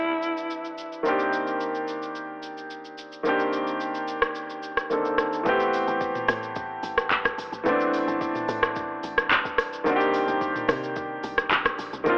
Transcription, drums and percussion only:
0.23 shaker
0.37 shaker
0.50 shaker
0.65 shaker
0.78 shaker
0.92 shaker
1.05 shaker
1.19 shaker
1.33 shaker
1.47 shaker
1.61 shaker
1.75 shaker
1.88 shaker
2.03 shaker
2.15 shaker
2.43 shaker
2.57 shaker
2.70 shaker
2.85 shaker
2.98 shaker
3.12 shaker
3.25 shaker
3.40 shaker
3.53 shaker
3.67 shaker
3.80 shaker
3.95 shaker
4.08 shaker
4.22 cross-stick, shaker
4.35 shaker
4.50 shaker
4.63 shaker
4.77 cross-stick, shaker
4.91 shaker
5.05 shaker
5.18 cross-stick, shaker
5.33 shaker
5.46 kick, shaker
5.60 shaker
5.73 open hi-hat, shaker
5.88 shaker
6.01 kick, shaker
6.15 mid tom, shaker
6.28 cross-stick, open hi-hat, shaker
6.43 shaker
6.56 kick, shaker
6.83 open hi-hat, shaker
6.98 cross-stick, shaker
7.11 kick, clap, shaker
7.25 kick, cross-stick, shaker
7.39 open hi-hat, shaker
7.53 shaker
7.66 kick, shaker
7.80 shaker
7.94 open hi-hat, shaker
8.08 shaker
8.21 kick, shaker
8.35 mid tom, shaker
8.49 open hi-hat, shaker
8.63 cross-stick, shaker
8.76 kick, shaker
9.03 open hi-hat, shaker
9.18 cross-stick, shaker
9.31 kick, clap, shaker
9.45 kick, shaker
9.58 cross-stick, open hi-hat, shaker
9.73 shaker
9.86 kick, shaker
10.00 shaker
10.14 open hi-hat, shaker
10.28 shaker
10.41 kick, shaker
10.56 mid tom, shaker
10.69 cross-stick, open hi-hat, shaker
10.84 shaker
10.96 kick, shaker
11.24 open hi-hat, shaker
11.38 cross-stick, shaker
11.51 kick, clap, shaker
11.65 kick, cross-stick, shaker
11.79 open hi-hat, shaker
11.93 shaker
12.06 kick, shaker

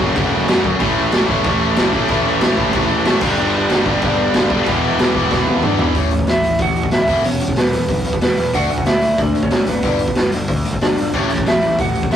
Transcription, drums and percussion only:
0.16 kick, crash
0.48 snare, crash
0.64 kick
0.80 kick, crash
1.12 snare, crash
1.29 kick
1.44 kick, crash
1.76 snare, crash
1.93 kick
2.08 kick, crash
2.41 snare, crash
2.57 kick
2.73 kick, crash
3.05 snare, crash
3.21 kick, crash
3.38 crash
3.70 snare, crash
3.86 kick
4.02 kick, crash
4.34 snare, crash
4.50 kick
4.66 kick, crash
4.99 snare, crash
5.15 kick
5.31 kick, snare
5.47 high tom
5.62 mid tom
5.79 floor tom
5.95 kick, open hi-hat
6.11 open hi-hat
6.19 kick
6.27 snare, open hi-hat
6.43 open hi-hat
6.59 kick, open hi-hat
6.76 open hi-hat
6.83 kick
6.91 snare, open hi-hat
7.07 kick, open hi-hat
7.24 open hi-hat
7.40 open hi-hat
7.48 kick
7.56 snare, open hi-hat
7.73 open hi-hat
7.89 kick, open hi-hat
8.04 open hi-hat
8.13 kick
8.21 snare, open hi-hat
8.37 open hi-hat
8.54 kick, open hi-hat
8.70 open hi-hat
8.78 kick
8.86 snare, open hi-hat
9.02 open hi-hat
9.18 kick, open hi-hat
9.35 open hi-hat
9.43 kick
9.51 snare, open hi-hat
9.66 open hi-hat
9.83 kick, open hi-hat
9.99 open hi-hat
10.08 kick
10.15 snare, open hi-hat
10.32 open hi-hat
10.48 kick, open hi-hat
10.65 open hi-hat
10.73 kick
10.81 snare, open hi-hat
10.98 open hi-hat
11.14 kick, crash
11.30 open hi-hat
11.38 kick
11.46 snare, open hi-hat
11.63 open hi-hat
11.79 kick, open hi-hat
11.95 open hi-hat
12.03 kick
12.11 snare, open hi-hat

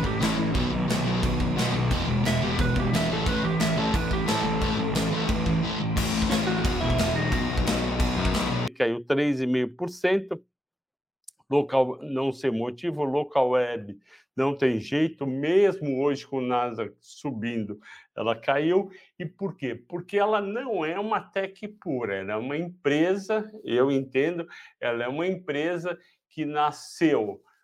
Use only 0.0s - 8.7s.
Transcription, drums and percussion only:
0.04 kick
0.22 snare, crash
0.55 kick, crash
0.89 snare, crash
1.23 kick, crash
1.40 kick
1.58 snare, crash
1.91 kick, crash
2.25 snare, crash
2.59 kick, crash
2.76 kick
2.94 snare, crash
3.26 kick, crash
3.60 snare, crash
3.94 kick, crash
4.11 kick
4.28 snare, crash
4.61 kick, crash
4.95 snare, crash
5.29 kick, crash
5.46 kick
5.97 kick, crash
6.22 kick
6.31 snare, crash
6.65 kick, crash
6.90 kick
6.98 snare, crash
7.32 kick, crash
7.58 kick
7.66 snare, crash
8.00 kick, crash
8.25 kick
8.34 snare, crash

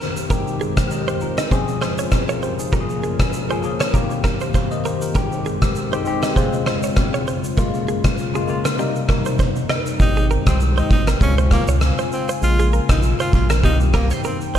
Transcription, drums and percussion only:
0.00 cross-stick, shaker
0.17 shaker
0.30 kick, shaker
0.47 shaker
0.61 shaker
0.77 kick, cross-stick, shaker
0.91 shaker
1.08 shaker
1.21 shaker
1.38 cross-stick, shaker
1.51 kick, shaker
1.68 shaker
1.81 cross-stick, shaker
1.98 shaker
2.12 kick, cross-stick, shaker
2.29 shaker
2.43 shaker
2.59 shaker
2.73 kick, shaker
2.90 shaker
3.03 shaker
3.20 kick, cross-stick, shaker
3.33 shaker
3.50 shaker
3.63 shaker
3.80 cross-stick, shaker
3.94 kick, shaker
4.11 shaker
4.24 kick, cross-stick, shaker
4.40 shaker
4.54 kick, shaker
4.71 shaker
4.85 shaker
5.02 shaker
5.15 kick, shaker
5.32 shaker
5.46 shaker
5.62 kick, cross-stick, shaker
5.75 shaker
5.92 shaker
6.05 shaker
6.23 cross-stick, shaker
6.36 kick, shaker
6.53 shaker
6.66 cross-stick, shaker
6.83 shaker
6.96 kick, cross-stick, shaker
7.14 shaker
7.27 shaker
7.44 shaker
7.58 kick, shaker
7.74 shaker
7.88 shaker
8.04 kick, cross-stick, shaker
8.18 shaker
8.35 shaker
8.48 shaker
8.65 cross-stick, shaker
8.79 shaker
8.95 shaker
9.09 kick, cross-stick, shaker
9.25 shaker
9.39 kick, shaker
9.56 shaker
9.69 cross-stick, shaker
9.86 shaker
10.00 kick, shaker
10.17 shaker
10.30 shaker
10.47 kick, cross-stick, shaker
10.60 shaker
10.77 shaker
10.90 kick, shaker
11.07 cross-stick, shaker
11.21 kick, shaker
11.38 shaker
11.51 kick, cross-stick, shaker
11.68 shaker
11.81 cross-stick, shaker
11.98 shaker
12.12 shaker
12.29 shaker
12.42 shaker
12.59 shaker
12.73 shaker
12.89 kick, cross-stick, shaker
13.03 shaker
13.20 shaker
13.33 kick, shaker
13.50 cross-stick, shaker
13.64 kick, shaker
13.80 shaker
13.94 kick, cross-stick, shaker
14.10 shaker
14.24 shaker
14.41 shaker
14.55 shaker

